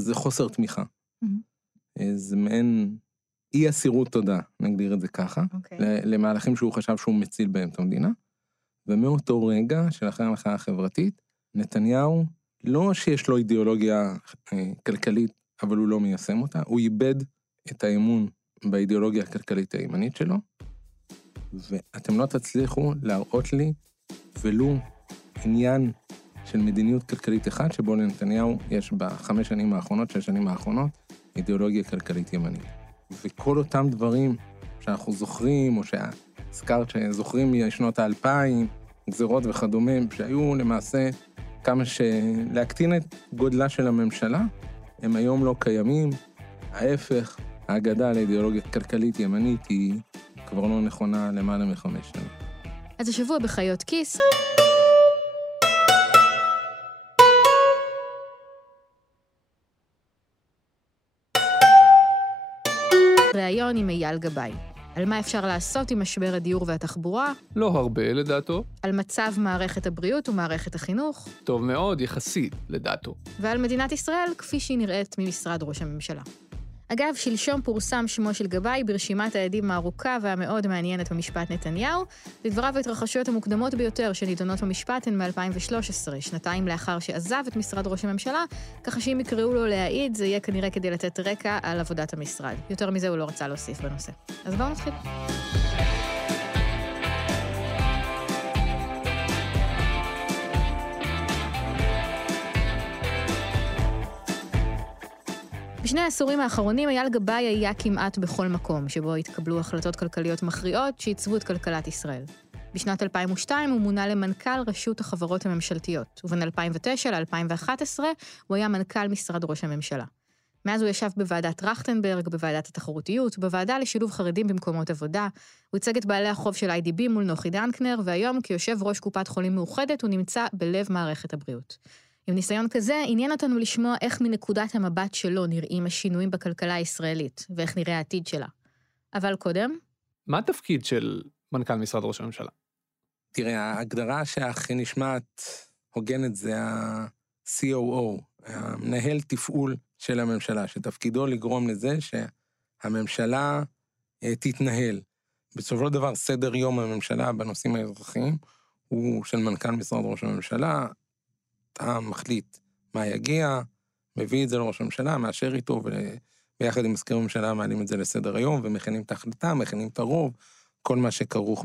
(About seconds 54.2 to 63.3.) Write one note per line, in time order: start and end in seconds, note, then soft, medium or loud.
54.20 54.31 C#5 medium
54.32 54.57 D5 medium
54.58 55.06 D5 medium
55.62 55.87 E5 medium
55.88 56.14 F#5 loud
56.14 56.63 E5 loud
57.19 57.44 B4 medium
57.45 57.70 C#5 medium
61.35 61.61 F#5 medium
61.61 61.77 G5 medium
62.65 62.91 D5 medium
62.91 63.17 F#4 medium
63.17 63.32 B4 medium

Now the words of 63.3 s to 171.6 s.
ראיון עם אייל גבאי. על מה אפשר לעשות עם משבר הדיור והתחבורה. לא הרבה, לדעתו. על מצב מערכת הבריאות ומערכת החינוך. טוב מאוד, יחסית, לדעתו. ועל מדינת ישראל כפי שהיא נראית ממשרד ראש הממשלה. אגב, שלשום פורסם שמו של גבאי ברשימת העדים הארוכה והמאוד מעניינת במשפט נתניהו. לדבריו ההתרחשויות המוקדמות ביותר שנידונות במשפט הן מ-2013, שנתיים לאחר שעזב את משרד ראש הממשלה, ככה שאם יקראו לו להעיד, זה יהיה כנראה כדי לתת רקע על עבודת המשרד. יותר מזה הוא לא רצה להוסיף בנושא. אז בואו נתחיל. בשני העשורים האחרונים אייל גבאי היה כמעט בכל מקום שבו התקבלו החלטות כלכליות מכריעות שעיצבו את כלכלת ישראל. בשנת 2002 הוא מונה למנכ"ל רשות החברות הממשלתיות, ובין 2009 ל-2011 הוא היה מנכ"ל משרד ראש הממשלה. מאז הוא ישב בוועדת טרכטנברג, בוועדת התחרותיות, בוועדה לשילוב חרדים במקומות עבודה. הוא ייצג את בעלי החוב של איי.די.בי מול נוחי דנקנר, והיום כיושב ראש קופת חולים מאוחדת הוא נמצא בלב מערכת הבריאות. עם ניסיון כזה, עניין אותנו לשמוע איך מנקודת המבט שלו נראים השינויים בכלכלה הישראלית, ואיך נראה העתיד שלה. אבל קודם... מה התפקיד של מנכ"ל משרד ראש הממשלה? תראה, ההגדרה שהכי נשמעת הוגנת זה ה-COO, המנהל תפעול של הממשלה, שתפקידו לגרום לזה שהממשלה אה, תתנהל. בסופו של דבר, סדר יום הממשלה בנושאים האזרחיים הוא של מנכ"ל משרד ראש הממשלה, אתה מחליט מה יגיע, מביא את זה לראש הממשלה, מאשר איתו, וביחד עם מזכיר הממשלה מעלים את זה לסדר היום, ומכינים את ההחלטה, מכינים את הרוב, כל מה שכרוך